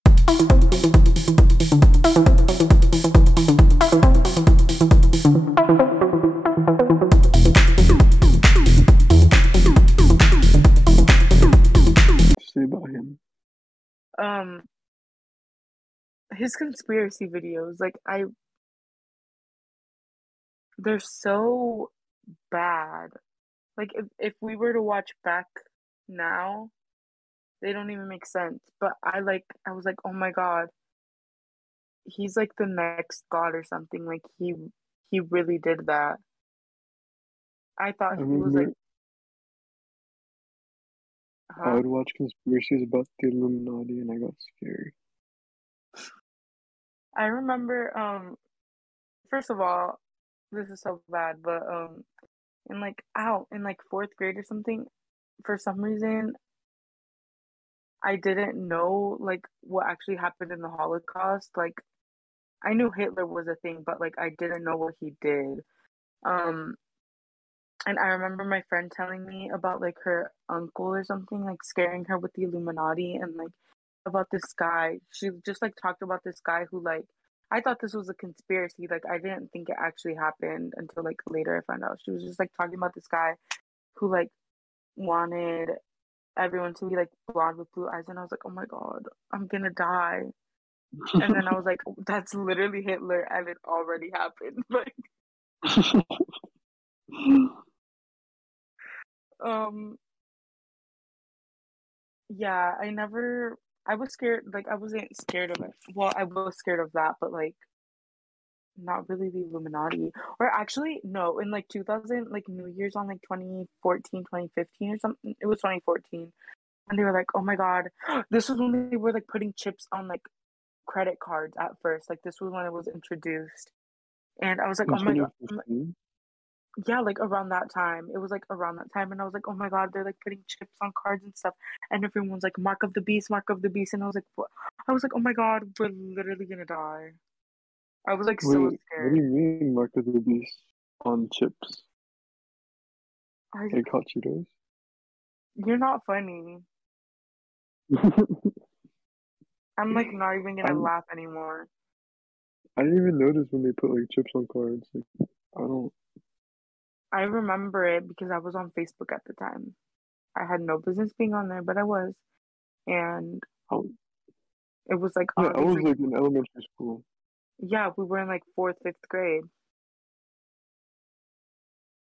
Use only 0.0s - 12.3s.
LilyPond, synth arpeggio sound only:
\new Staff \with { instrumentName = "Synth arpeggio sound" } { \clef bass \time 4/4 \key c \lydian \tempo 4 = 136 e16 r16 e'16 e16 c'16 r16 fis16 e16 e16 r16 e16 e16 e16 r16 e16 d16 | e16 r16 e'16 e16 c'16 r16 fis16 e16 e16 r16 e16 e16 e16 r16 e16 d16 | e16 r16 e'16 e16 c'16 r16 fis16 e16 e16 r16 e16 e16 e16 r16 e16 d16 | e16 r16 e'16 e16 c'16 r16 fis16 e16 e16 r16 e'16 e16 e16 b16 e16 fis16 |
e16 r16 e'16 e16 c'16 r16 fis16 e16 e16 r16 e16 e16 e16 r16 e16 d16 | e16 r16 e'16 e16 c'16 r16 fis16 e16 e16 r16 e16 e16 e16 r16 e16 d16 | e16 r16 e'16 e16 c'16 r16 fis16 e16 e16 r16 e16 e16 e16 r16 e16 d16 | }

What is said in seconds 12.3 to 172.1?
to say about him? Um, his conspiracy videos, like I, they're so bad. Like if if we were to watch back now, they don't even make sense. But I like, I was like, oh my God, he's like the next god or something. Like he he really did that. I I thought he was like, remember I would watch conspiracies about the Illuminati and I got scared. I remember, um, first of all, this is so bad, but um, in like out in like fourth grade or something, for some reason, I didn't know like what actually happened in the Holocaust. Like, I knew Hitler was a thing, but like I didn't know what he did. Um, and I remember my friend telling me about like her uncle or something, like scaring her with the Illuminati and like about this guy. She just like talked about this guy who like I thought this was a conspiracy. Like I didn't think it actually happened until like later I found out. She was just like talking about this guy who like wanted everyone to be like blonde with blue eyes and I was like, "Oh my god, I'm to die." And then I was like, "That's literally Hitler and it already happened." Like um yeah, I never I was scared like I wasn't scared of it. Well, I was scared of that, but like not really the Illuminati. Or actually, no, in like 2000, like New Year's on like 2014, 2015 or something. It was 2014. And they were like, oh my God. This was when they were like putting chips on like credit cards at first. Like this was when it was introduced. And I was like, oh my God. 2015? Yeah, like around that time. It was like around that time. And I was like, oh my God, they're like putting chips on cards and stuff. And everyone's like, Mark of the Beast, Mark of the Beast. And I was like, what? I was like, oh my God, we're literally gonna die. I was like so Wait, what do you mean Mark of the Beast on chips? I, Like hot Cheetos? you're not funny. I'm like not even gonna I'm- laugh anymore. I didn't even notice when they put like chips on cards. Like I don't I remember it because I was on Facebook at the time. I had no business being on there, but I was. And Oh. it was like Yeah, I was like in elementary school. yeah, we were in like fourth, fifth grade.